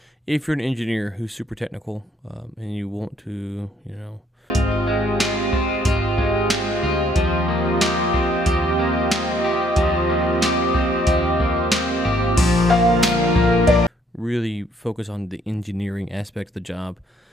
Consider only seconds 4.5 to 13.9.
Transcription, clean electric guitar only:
4.50 5.23 D#3 medium
4.50 4.86 G#3 medium
4.50 5.52 C4 medium
4.50 5.19 F4 medium
4.87 6.17 G#3 medium
5.20 5.85 F4 medium
5.53 6.50 C4 medium
5.86 6.83 F4 medium
6.18 7.22 G#3 medium
6.51 7.51 C4 medium
6.83 7.81 F4 medium
7.16 9.76 F3 medium
7.48 8.79 A#3 medium
7.81 8.45 G4 medium
8.14 9.11 C4 medium
8.46 9.43 G4 medium
8.79 10.09 A#3 medium
9.12 10.73 C4 medium
9.44 10.41 G4 medium
9.77 12.37 F3 medium
10.10 11.39 A#3 medium
10.42 11.06 G4 medium
10.74 11.71 C4 medium
11.07 12.04 G4 medium
11.40 12.69 A#3 medium
11.72 12.44 C4 medium
12.05 12.44 G4 medium
12.37 13.87 F3 medium
12.70 13.34 A#3 medium
13.03 13.87 F4 medium
13.36 13.87 A#3 medium
13.68 13.87 D4 medium

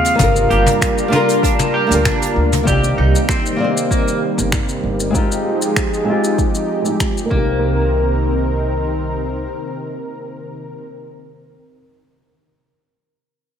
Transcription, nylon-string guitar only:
0.00 0.14 G#3 medium
0.00 0.15 C4 medium
0.00 0.16 D#4 medium
0.00 0.17 G4 medium
0.00 0.18 C5 medium
0.15 1.07 A#3 medium
0.15 1.08 D4 medium
0.19 1.09 F4 medium
0.19 1.10 G4 medium
0.23 1.11 A#4 loud
1.08 1.85 A#3 medium
1.08 1.86 D4 medium
1.08 1.87 F4 medium
1.14 1.88 G4 medium
1.14 1.89 A#4 loud
1.87 2.62 A#3 medium
1.87 2.63 D4 medium
1.91 2.64 F4 medium
1.91 2.65 G4 medium
1.91 2.65 A#4 medium
2.63 3.54 A#3 medium
2.63 3.55 C4 medium
2.63 3.56 D5 medium
2.69 3.57 D#4 medium
2.69 3.58 G4 medium
3.56 5.09 A#3 medium
3.56 5.10 C4 medium
3.56 5.11 D5 medium
3.62 5.12 D#4 medium
3.62 5.13 C5 medium
5.10 6.02 G#3 medium
5.10 6.03 C4 medium
5.14 6.04 D#4 medium
5.14 6.05 F4 medium
5.14 6.06 G4 medium
6.04 6.80 G#3 medium
6.04 6.81 C4 medium
6.04 6.82 D#4 medium
6.10 6.83 F4 medium
6.10 6.84 G4 medium
6.82 7.25 G#3 medium
6.82 7.27 C4 medium
6.82 7.30 D#4 medium
6.89 7.33 G4 medium
7.25 11.07 A#3 medium
7.25 11.10 C4 medium
7.31 7.33 D4 medium
7.31 11.16 D#4 medium
7.37 11.18 G4 medium

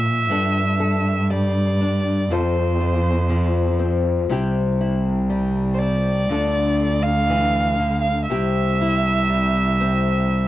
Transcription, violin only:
0.00 1.32 E5 medium
1.30 2.34 D5 medium
2.33 3.81 C5 medium
5.74 5.80 C5 medium
5.79 7.04 D5 medium
7.03 8.01 F5 medium
8.01 8.26 F5 medium
8.26 10.47 E5 medium

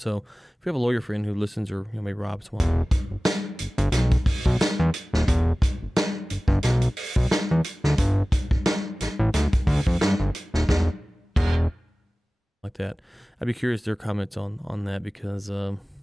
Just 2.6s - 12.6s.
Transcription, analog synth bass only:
2.60 2.83 E1 loud
3.11 3.17 G1 soft
3.60 3.68 G1 soft
3.78 3.89 G1 loud
3.92 4.17 B1 medium
4.46 4.57 B1 medium
4.79 4.90 E2 loud
5.13 5.24 D#1 medium
5.28 5.53 E1 loud
5.82 5.88 G1 soft
6.31 6.38 G1 medium
6.48 6.59 G1 loud
6.64 6.88 B1 loud
7.16 7.27 B1 medium
7.51 7.61 E2 medium
7.84 7.95 D2 medium
7.98 8.23 G1 loud
8.51 8.57 A1 soft
9.01 9.08 A1 medium
9.19 9.30 A1 loud
9.34 9.47 D2 loud
9.67 9.81 D2 loud
9.87 9.97 F2 medium
10.01 10.15 G2 loud
10.20 10.31 G1 medium
10.54 10.65 D#1 medium
10.69 10.89 E1 loud
11.36 11.67 E1 loud

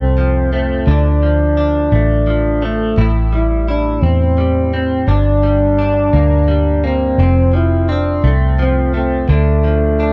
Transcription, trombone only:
0.00 0.52 C4 medium
0.53 0.91 C4 medium
0.89 2.66 D4 medium
2.65 3.07 A3 medium
3.34 3.66 E4 medium
3.70 4.05 D4 medium
4.03 4.73 C4 medium
4.75 5.11 C4 medium
5.10 6.87 D4 medium
6.85 7.57 C4 medium
7.56 7.92 E4 medium
7.90 8.33 D4 medium
8.61 8.93 C4 medium
8.96 9.33 C4 medium
9.32 10.12 A3 medium

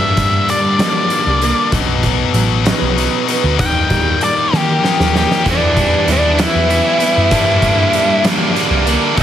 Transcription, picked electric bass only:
0.00 0.11 G2 loud
0.18 0.42 G2 medium
0.79 1.04 G3 medium
1.26 1.51 C2 medium
1.73 2.22 B1 loud
2.34 2.71 A1 medium
2.81 3.06 B1 medium
3.44 3.56 D2 medium
3.91 4.15 D#2 medium
4.53 4.77 D#3 medium
5.00 5.24 D#2 medium
5.46 5.95 E2 loud
6.07 6.44 D#2 medium
6.55 6.79 E2 medium
7.17 7.29 F#2 medium
7.31 7.56 G2 loud
7.63 7.87 G2 medium
8.24 8.49 G3 medium
8.70 8.95 C2 medium
9.17 9.23 B1 loud

